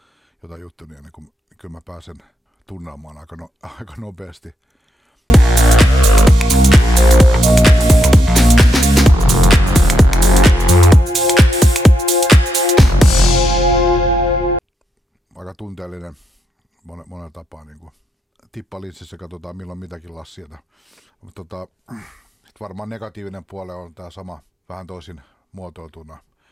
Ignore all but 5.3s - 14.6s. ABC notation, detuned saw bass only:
X:1
M:4/4
L:1/8
Q:"Swing 16ths" 1/4=129
K:Fm
V:1 name="Detuned saw bass" clef=bass
B,,,2 C,, A,,, z2 B,,, B,,, | z8 | F,,,2 _G,,, E,,, F,,, G,,, F,,, F,, | z8 |
F,,, F,,, z6 |]